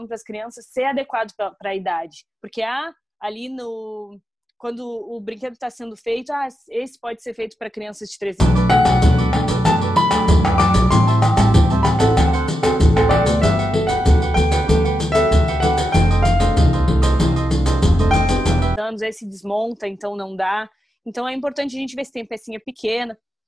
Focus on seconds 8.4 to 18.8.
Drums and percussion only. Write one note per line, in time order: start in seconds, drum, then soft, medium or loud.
8.40 pandeiro medium
8.40 maracas medium
8.40 surdo medium
8.56 pandeiro soft
8.56 maracas soft
8.70 pandeiro medium
8.70 tamborim medium
8.85 pandeiro medium
8.85 tamborim medium
8.85 maracas medium
8.85 surdo soft
9.02 pandeiro medium
9.02 maracas medium
9.02 surdo loud
9.19 pandeiro soft
9.19 maracas soft
9.33 pandeiro medium
9.33 tamborim medium
9.33 surdo soft
9.48 pandeiro medium
9.48 maracas medium
9.48 surdo soft
9.65 pandeiro medium
9.65 tamborim medium
9.65 maracas medium
9.65 surdo medium
9.81 pandeiro soft
9.81 maracas soft
9.96 pandeiro medium
10.11 pandeiro medium
10.11 tamborim medium
10.11 maracas medium
10.11 surdo soft
10.28 pandeiro medium
10.28 maracas medium
10.28 surdo loud
10.45 pandeiro soft
10.45 tamborim medium
10.45 maracas soft
10.59 pandeiro medium
10.59 tamborim medium
10.59 maracas medium
10.74 pandeiro medium
10.74 maracas medium
10.74 surdo soft
10.92 pandeiro medium
10.92 maracas medium
10.92 surdo medium
11.08 pandeiro soft
11.08 maracas soft
11.22 pandeiro medium
11.22 tamborim medium
11.22 maracas medium
11.37 pandeiro medium
11.37 tamborim medium
11.37 maracas medium
11.37 surdo soft
11.54 pandeiro medium
11.54 maracas medium
11.54 surdo loud
11.70 pandeiro soft
11.70 maracas soft
11.85 pandeiro medium
11.85 tamborim medium
11.85 maracas medium
11.85 surdo soft
12.00 pandeiro medium
12.00 maracas medium
12.00 surdo soft
12.17 pandeiro medium
12.17 tamborim medium
12.17 maracas medium
12.17 surdo medium
12.34 pandeiro soft
12.34 maracas soft
12.48 pandeiro medium
12.48 maracas medium
12.63 pandeiro medium
12.63 tamborim medium
12.63 maracas medium
12.63 surdo soft
12.80 pandeiro medium
12.80 maracas medium
12.80 surdo loud
12.97 pandeiro soft
12.97 tamborim medium
12.97 maracas soft
13.11 pandeiro medium
13.11 tamborim medium
13.26 pandeiro medium
13.26 maracas medium
13.26 surdo soft
13.43 pandeiro medium
13.43 maracas medium
13.43 surdo medium
13.59 pandeiro soft
13.59 maracas soft
13.74 pandeiro medium
13.89 pandeiro medium
13.89 maracas medium
13.89 surdo soft
14.06 pandeiro medium
14.06 maracas medium
14.06 surdo loud
14.22 pandeiro soft
14.22 maracas soft
14.37 pandeiro medium
14.37 maracas medium
14.52 pandeiro medium
14.52 maracas medium
14.52 surdo soft
14.69 pandeiro medium
14.69 maracas medium
14.69 surdo medium
14.85 pandeiro soft
14.85 maracas soft
15.00 pandeiro medium
15.00 maracas medium
15.15 pandeiro medium
15.15 maracas medium
15.15 surdo soft
15.32 pandeiro medium
15.32 maracas medium
15.32 surdo loud
15.48 pandeiro soft
15.48 maracas soft
15.62 pandeiro medium
15.62 maracas medium
15.78 pandeiro medium
15.78 maracas medium
15.78 surdo soft
15.94 pandeiro medium
15.94 maracas medium
15.94 surdo medium
16.11 pandeiro soft
16.11 maracas soft
16.25 pandeiro medium
16.25 maracas medium
16.40 pandeiro medium
16.40 maracas medium
16.40 surdo soft
16.57 pandeiro medium
16.57 maracas medium
16.57 surdo loud
16.73 pandeiro soft
16.73 maracas soft
16.88 pandeiro medium
16.88 surdo soft
17.03 pandeiro medium
17.03 maracas medium
17.03 surdo soft
17.20 pandeiro medium
17.20 maracas medium
17.20 surdo soft
17.36 pandeiro soft
17.36 maracas soft
17.51 pandeiro medium
17.51 maracas medium
17.66 pandeiro medium
17.66 maracas medium
17.66 surdo soft
17.82 pandeiro medium
17.82 maracas medium
17.82 surdo medium
17.99 pandeiro soft
17.99 maracas soft
18.13 pandeiro medium
18.13 maracas medium
18.29 pandeiro medium
18.29 maracas medium
18.29 surdo soft
18.46 pandeiro medium
18.46 maracas medium
18.46 surdo medium
18.62 pandeiro soft
18.62 maracas soft